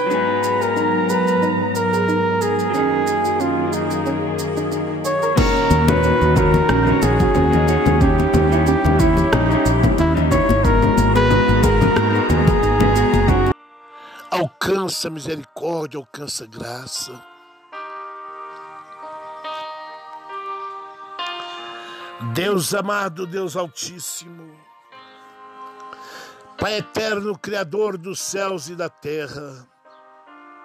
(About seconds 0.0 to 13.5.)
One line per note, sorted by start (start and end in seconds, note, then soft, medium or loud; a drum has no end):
0.00 0.63 B4 medium
0.06 2.71 G#2 medium
0.06 2.68 F#3 medium
0.06 2.71 F#3 medium
0.06 2.70 G#3 medium
0.06 2.71 A#5 medium
0.10 2.71 B3 medium
0.10 0.27 D#4 medium
0.10 2.72 G#4 medium
0.10 shaker soft
0.43 shaker medium
0.61 0.75 G#4 medium
0.61 1.12 A#4 medium
0.61 shaker soft
0.76 0.93 D#4 medium
0.76 shaker soft
1.09 1.25 G#4 medium
1.09 1.49 B4 medium
1.09 shaker medium
1.27 shaker soft
1.42 1.58 D#4 medium
1.42 shaker soft
1.75 2.43 A#4 medium
1.75 shaker medium
1.93 2.07 G#4 medium
1.93 shaker soft
2.08 2.25 D#4 medium
2.08 shaker soft
2.41 2.57 G#4 medium
2.41 3.42 G#4 medium
2.41 shaker medium
2.59 shaker soft
2.70 5.35 F#2 medium
2.70 5.32 F#3 medium
2.70 5.33 A#3 medium
2.74 5.35 D#3 medium
2.74 5.35 A#3 medium
2.74 2.90 C#4 medium
2.74 5.35 D#4 medium
2.74 5.35 G#4 medium
2.74 shaker soft
2.78 5.36 G#4 medium
3.07 shaker medium
3.25 3.38 F#4 medium
3.25 shaker soft
3.40 3.57 C#4 medium
3.40 3.75 F4 medium
3.40 shaker soft
3.73 4.39 D#4 medium
3.73 3.89 F#4 medium
3.73 shaker medium
3.91 shaker soft
4.06 4.22 C#4 medium
4.06 shaker soft
4.39 shaker medium
4.57 4.65 D#4 loud
4.57 shaker soft
4.72 4.88 D#4 medium
4.72 shaker soft
5.05 5.22 G#4 medium
5.05 5.39 C#5 medium
5.05 shaker medium
5.22 5.37 A#4 loud
5.22 shaker soft
5.36 7.99 A#2 medium
5.36 7.99 D#3 medium
5.36 5.83 A#3 medium
5.36 10.61 C#4 medium
5.36 5.54 C#4 medium
5.36 5.84 D#4 medium
5.36 7.99 F#4 medium
5.36 5.85 F#4 medium
5.36 5.90 A#4 loud
5.36 5.85 C#5 medium
5.36 kick loud
5.36 crash loud
5.36 muted conga medium
5.36 low conga medium
5.36 shaker soft
5.56 shaker soft
5.70 6.11 D#2 loud
5.70 high conga loud
5.70 shaker medium
5.86 6.32 A#2 medium
5.86 6.33 D#4 medium
5.86 6.02 F#4 medium
5.86 6.33 F#4 medium
5.86 6.36 B4 loud
5.86 6.34 C#5 medium
5.86 muted conga medium
5.86 low conga medium
5.86 shaker soft
6.03 6.21 C#4 medium
6.03 shaker soft
6.22 6.61 D#2 medium
6.22 high conga medium
6.22 shaker soft
6.35 6.82 A#3 medium
6.35 6.83 D#4 medium
6.35 6.53 F#4 medium
6.35 6.83 F#4 medium
6.35 7.04 A#4 medium
6.35 6.84 C#5 medium
6.35 kick loud
6.35 low conga medium
6.35 shaker medium
6.54 muted conga medium
6.54 low conga medium
6.54 shaker soft
6.69 6.91 A#1 medium
6.69 6.86 C#4 medium
6.69 cross-stick medium
6.69 high conga medium
6.69 shaker soft
6.85 7.31 A#3 medium
6.85 7.31 D#4 medium
6.85 7.32 F#4 medium
6.85 7.32 C#5 loud
6.85 low conga medium
6.85 shaker soft
7.02 7.24 A#1 medium
7.02 8.03 G#4 loud
7.02 muted conga loud
7.02 shaker medium
7.20 7.34 F#4 medium
7.20 kick loud
7.20 high conga medium
7.20 low conga medium
7.20 shaker soft
7.35 7.76 D#2 medium
7.35 7.52 C#4 medium
7.35 low conga medium
7.35 shaker soft
7.51 7.64 A#3 medium
7.51 7.64 D#4 medium
7.51 7.65 F#4 medium
7.51 7.66 D#5 medium
7.51 low conga medium
7.51 shaker soft
7.66 7.97 A#3 medium
7.66 7.97 D#4 medium
7.66 7.84 F#4 medium
7.66 7.98 F#4 medium
7.66 7.99 C#5 medium
7.66 muted conga medium
7.66 shaker medium
7.86 8.26 D#2 medium
7.86 high conga loud
7.86 low conga medium
7.86 shaker soft
7.99 8.47 G3 medium
7.99 8.17 C#4 medium
7.99 8.47 D#4 medium
7.99 8.48 E4 medium
7.99 8.66 G4 loud
7.99 10.63 G4 medium
7.99 8.49 C#5 medium
7.99 kick loud
7.99 shaker soft
8.19 muted conga medium
8.19 shaker soft
8.34 8.74 D#2 loud
8.34 high conga medium
8.34 low conga medium
8.34 shaker medium
8.50 8.95 G3 medium
8.50 8.96 D#4 medium
8.50 8.66 E4 medium
8.50 8.97 E4 medium
8.50 8.97 C#5 medium
8.50 shaker soft
8.67 8.84 C#4 medium
8.67 9.01 G4 medium
8.67 shaker soft
8.85 9.24 D#2 medium
8.85 muted conga medium
8.85 high conga medium
8.85 low conga medium
8.85 shaker soft
8.98 9.46 D#3 medium
8.98 9.46 G3 medium
8.98 9.34 E4 medium
8.98 9.16 E4 medium
8.98 9.47 E4 medium
8.98 kick loud
8.98 shaker medium
9.02 9.48 C#5 medium
9.17 low conga medium
9.17 shaker soft
9.33 9.55 A#1 medium
9.33 9.49 C#4 medium
9.33 9.72 D#4 medium
9.33 cross-stick medium
9.33 muted conga medium
9.33 high conga medium
9.33 low conga medium
9.33 shaker soft
9.49 9.94 G3 loud
9.49 9.95 D#4 medium
9.49 9.96 E4 medium
9.49 9.96 C#5 loud
9.49 shaker soft
9.66 9.88 A#1 medium
9.66 shaker medium
9.83 9.98 E4 medium
9.83 kick loud
9.83 high conga medium
9.83 low conga medium
9.83 shaker soft
9.98 10.39 D#2 medium
9.98 10.16 C#4 medium
9.98 10.14 E4 medium
9.98 muted conga medium
9.98 shaker soft
10.15 10.27 G3 medium
10.15 10.28 D#4 medium
10.15 10.29 E4 medium
10.15 10.29 D#5 medium
10.15 low conga medium
10.15 shaker soft
10.30 10.60 G3 medium
10.30 10.61 D#4 medium
10.30 10.48 E4 medium
10.30 10.62 E4 medium
10.30 10.65 C#5 medium
10.30 10.62 C#5 medium
10.30 kick medium
10.30 low conga medium
10.30 shaker medium
10.49 10.89 G#1 medium
10.49 muted conga medium
10.49 high conga medium
10.49 shaker soft
10.63 11.11 G#3 medium
10.63 13.26 G#3 medium
10.63 11.11 B3 medium
10.63 13.26 B3 medium
10.63 10.81 D#4 medium
10.63 13.26 F#4 medium
10.63 11.12 F#4 medium
10.63 11.15 A#4 loud
10.63 11.13 A#4 medium
10.63 13.52 A#5 medium
10.63 kick loud
10.63 shaker soft
10.82 low conga medium
10.82 shaker soft
10.97 11.38 G#1 loud
10.97 high conga medium
10.97 shaker medium
11.14 11.59 G#3 medium
11.14 11.60 B3 medium
11.14 11.61 F#4 medium
11.14 11.29 G#4 medium
11.14 11.65 B4 loud
11.14 11.61 B4 medium
11.14 muted conga soft
11.14 shaker soft
11.30 11.48 D#4 medium
11.30 low conga medium
11.30 shaker soft
11.48 11.88 G#1 medium
11.48 high conga medium
11.48 shaker soft
11.61 12.09 G#3 medium
11.61 12.10 B3 medium
11.61 12.11 F#4 medium
11.61 11.80 G#4 medium
11.61 12.29 A#4 loud
11.61 kick loud
11.61 muted conga medium
11.61 shaker medium
11.66 12.11 A#4 medium
11.81 low conga medium
11.81 shaker soft
11.96 12.19 G#2 medium
11.96 12.13 D#4 medium
11.96 cross-stick medium
11.96 high conga medium
11.96 shaker soft
12.13 12.58 G#3 loud
12.13 12.59 B3 medium
12.13 12.59 F#4 medium
12.13 12.60 A#4 loud
12.13 shaker soft
12.30 12.52 D#2 medium
12.30 13.30 G#4 loud
12.30 muted conga soft
12.30 low conga medium
12.30 shaker medium
12.47 12.61 G#4 medium
12.47 kick loud
12.47 high conga medium
12.47 low conga medium
12.47 shaker soft
12.63 13.03 G#1 medium
12.63 12.80 D#4 medium
12.63 shaker soft
12.79 12.91 G#3 medium
12.79 12.92 B3 medium
12.79 12.93 F#4 medium
12.79 12.93 B4 medium
12.79 muted conga medium
12.79 low conga medium
12.79 shaker soft
12.93 13.24 G#3 medium
12.93 13.25 B3 medium
12.93 13.25 F#4 medium
12.93 13.12 G#4 medium
12.93 13.26 A#4 medium
12.93 shaker medium
13.14 13.52 F#1 medium
13.14 high conga loud
13.14 shaker soft
13.27 13.52 F#3 medium
13.27 13.52 G#3 medium
13.27 13.45 C#4 medium
13.27 13.52 D#4 medium
13.27 13.52 F#4 loud
13.27 13.52 F#4 medium
13.27 13.52 G#4 medium
13.27 kick loud
13.27 low conga medium
13.27 shaker soft
13.31 13.52 A#4 loud
13.46 muted conga soft
13.46 shaker soft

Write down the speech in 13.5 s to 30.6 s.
alcança misericórdia, alcança graça. Deus amado, Deus Altíssimo, Pai eterno, Criador dos céus e da terra.